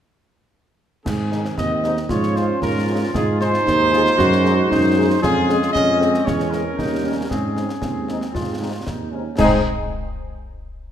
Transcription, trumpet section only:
1.05 G#4
1.57 D#5
2.09 C#5
2.37 C5
2.62 A#4
3.14 G#4
3.40 C5
5.22 G#4
5.73 D#5
6.25 C#5
6.51 A#4
7.29 G#4
9.37 G#4

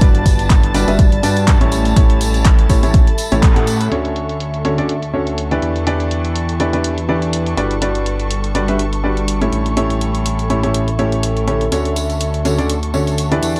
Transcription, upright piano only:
0.01 G3 D4 F#4 G4 B4 D5
0.74 G3 D4 F#4 G4 B4 D5
0.88 G3 D4 F#4 G4 B4 E5
1.23 G3 D4 F#4 G4 B4 D5
1.61 A2 C#4 E4 G4 A4 C#5
1.96 A2 C#4 E4 G4 A4 C#5
2.70 A2 C#4 E4 G4 A4 C#5
2.83 A2 C#4 E4 G4 A4 C#5
3.32 A2 C#4 E4 G4 A4 C#5
3.56 A2 C#4 E4 G4 A4 F#5
3.92 D3 C#4 D4 F#4 A4 C#5
4.65 D3 C#4 D4 F#4 A4 C#5
4.78 D3 C#4 D4 F#4 A4 D5
5.14 D3 C#4 D4 F#4 A4 C#5
5.51 E3 D4 E4 G4 B4 D5
5.87 E3 D4 E4 G4 B4 D5
6.60 E3 D4 E4 G4 B4 D5
6.73 E3 D4 E4 G4 B4 D5
7.09 E3 D4 E4 G4 B4 D5
7.57 G3 D4 F#4 G4 B4 D5
7.82 G3 D4 F#4 G4 B4 D5
8.55 G3 D4 F#4 G4 B4 D5
8.68 G3 D4 F#4 G4 B4 E5
9.04 G3 D4 F#4 G4 B4 D5
9.41 A2 C#4 E4 G4 A4 C#5
9.77 A2 C#4 E4 G4 A4 C#5
10.50 A2 C#4 E4 G4 A4 C#5
10.63 A2 C#4 E4 G4 A4 C#5
10.99 A2 C#4 E4 G4 A4 C#5
11.48 D3 C#4 E4 G4 A4 C#5
11.72 D3 C#4 D4 F#4 A4 C#5
12.45 D3 C#4 D4 F#4 A4 C#5
12.58 D3 C#4 D4 F#4 A4 D5
12.94 D3 C#4 D4 F#4 A4 C#5
13.32 E3 D4 E4 G4 B4 D5

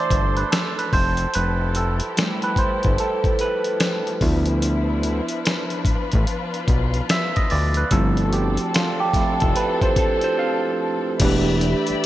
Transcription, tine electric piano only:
Already playing: E3 A3 D4 C5 D5 E5
0.37 B4
0.52 A4
0.78 B4
0.93 C5
1.35 B4
1.76 A4
2.17 G3 A3 E4
2.44 B4
2.58 C5
3.00 A4
3.41 B4
4.22 F3 B3 E4
7.11 E5
7.36 D#5
7.51 D5
7.77 B4
7.92 F3 A3 C4 E4 A4
8.29 F#4
8.33 G4
8.75 F4
9.00 G4
9.16 F3 A3 C4 E4
9.41 A4
9.56 B4
9.82 C5
9.98 A4
10.24 C5
10.39 F5
11.19 E3 A3 D4
11.23 G4 B4

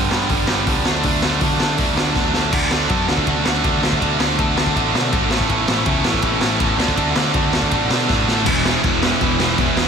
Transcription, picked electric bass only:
0.11 G2
0.30 G1
0.50 G1
0.67 C#2
0.87 D2
1.04 D2
1.24 D2
1.41 D2
1.61 D3
1.78 D2
1.99 D2
2.16 D2
2.36 D2
2.53 D2
2.72 D2
2.89 F#2
3.10 D2
3.28 D2
3.46 D2
3.64 D2
3.83 D2
4.01 D2
4.20 D2
4.39 D2
4.57 D2
4.76 A1
4.95 B2
5.13 G#1
5.31 A1
5.49 A1
5.68 A1
5.86 C#2
6.07 A1
6.23 A1
6.42 A1
6.60 A1
6.78 D2
6.98 D2
7.16 D2
7.34 D2
7.54 D2
7.72 A1
7.90 B2
8.10 A2
8.29 A2
8.47 E1
8.84 E1
9.21 E1
9.39 E1
9.58 E1
9.75 E1

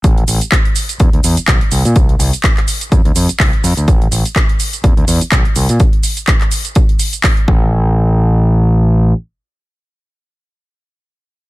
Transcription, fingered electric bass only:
0.04 A1
0.28 A1
1.00 E2
1.13 D2
1.24 E2
1.38 muted fingered electric bass stroke
1.48 B1
1.72 C2
1.85 A#2
1.96 C2
2.19 C2
2.92 F2
3.05 D2
3.16 F2
3.29 muted fingered electric bass stroke
3.40 C2
3.64 F2
3.77 D2
3.88 A1
4.11 A1
4.84 E2
4.97 D2
5.08 E2
5.22 muted fingered electric bass stroke
5.32 B1
5.56 C2
5.70 A#2
7.48 A1

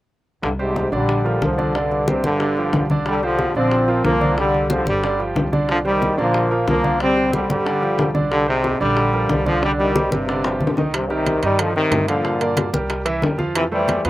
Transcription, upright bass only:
0.43 C2
0.92 A#1
1.42 C2
2.24 G1
2.73 C2
3.55 A#1
4.04 C2
4.86 G1
5.35 C2
6.18 A#1
6.67 C2
7.49 G1
7.98 C2
8.81 A#1
9.29 C2
10.11 G1
10.60 C2
11.43 G2
11.91 G2
12.73 C2
13.23 F2
14.05 F2

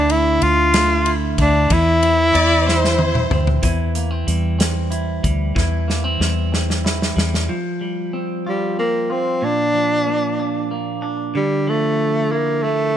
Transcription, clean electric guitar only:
Already playing: D3 E4
0.10 A3
0.74 A3
1.06 E4
1.39 A3
1.71 E3 E4
2.02 C4
2.34 E4
2.67 C4
2.98 E4
3.31 C4
3.63 E3 E4
3.95 A#3
4.11 C4
4.27 G3
4.59 C4
4.91 E4
5.23 G3
5.55 E3 E4
5.88 A#3
6.04 C4
6.20 G3
6.52 C4
6.85 E4
7.16 G3
7.49 F3
7.81 G3
8.13 C4
8.46 F4
8.79 C4
9.10 F4
9.42 A#2
9.75 F3
10.07 A#3
10.40 D4
10.71 A#3
11.02 D4
11.35 D3
11.67 F3
12.31 E4
12.64 A3

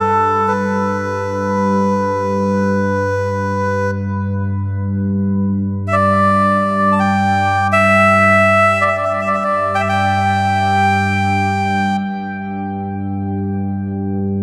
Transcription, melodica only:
Already playing: A4
0.48 B4
5.88 E5
5.93 D5
6.92 A5
6.99 G5
7.72 E5
8.81 D5
8.88 E5
8.97 D5
9.04 E5
9.13 D5
9.21 E5
9.27 D5
9.34 E5
9.44 D5
9.75 G5
9.80 E5
9.89 G5

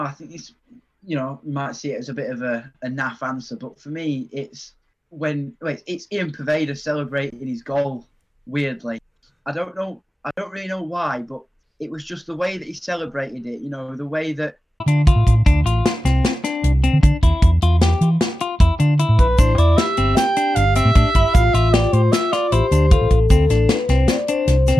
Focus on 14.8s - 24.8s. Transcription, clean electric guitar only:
14.88 D4
15.07 F4
15.46 D4
15.66 F4
16.05 C4
16.44 D4
16.84 C4
17.03 D4
17.23 E4
17.63 F4
17.82 G4
18.41 F4
18.61 E4
18.80 D4
18.99 E4
19.39 D4
19.58 E4
19.98 C4
20.37 D4
20.76 C4
20.96 D4
21.16 E4
21.55 F4
21.74 G4
22.33 F4
22.52 E4
22.72 D4
22.92 F4
23.31 C4
23.51 D4
23.90 C4
24.29 D4
24.68 C4

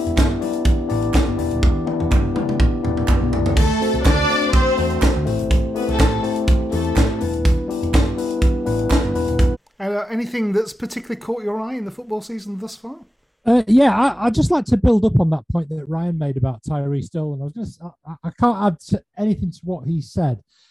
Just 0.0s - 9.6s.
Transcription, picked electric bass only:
0.07 E1
0.18 G1
0.91 A1
1.28 G1
1.39 E1
1.52 D#1
1.63 E1
2.01 E1
2.12 G1
2.86 E1
3.22 B1
3.32 C2
3.45 C#2
3.57 D2
3.94 C2
4.06 D2
4.79 E2
5.16 D2
5.27 A1
5.40 G#1
5.51 A1
5.89 C2
6.00 A1
6.73 E2
6.97 A2
7.22 E1
7.35 D#1
7.46 E1
7.83 E1
7.94 G1
8.67 A1
9.04 G1
9.16 E1
9.28 D#1
9.39 E1

